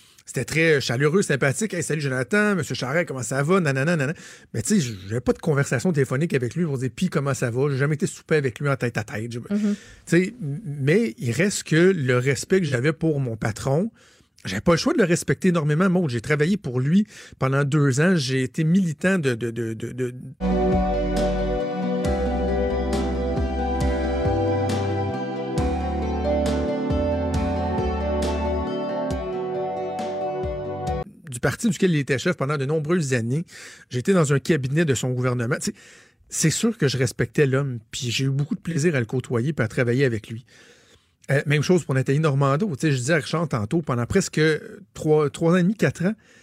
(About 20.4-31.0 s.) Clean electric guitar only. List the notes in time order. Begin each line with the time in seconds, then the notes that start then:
Already playing: D3 F#3 B3 D4
22.03 C3 G3 B3 E4
22.91 C3 G3
22.95 B3 E4
23.78 C3
23.83 G3
23.87 B3 E4
25.56 D3 A3 C4 F#4
26.45 D3 A3 C4
26.50 F#4
27.31 D3
27.36 A3 C4
27.43 F#4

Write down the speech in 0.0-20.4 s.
c'était très chaleureux, sympathique. Hey, salut Jonathan, Monsieur Charret, comment ça va? Nanana, nanana. Mais tu sais, j'avais pas de conversation téléphonique avec lui pour dire, puis comment ça va? J'ai jamais été souper avec lui en tête à tête. Tu sais, mais il reste que le respect que j'avais pour mon patron, j'avais pas le choix de le respecter énormément. Moi, j'ai travaillé pour lui pendant deux ans. J'ai été militant de, de- de- de-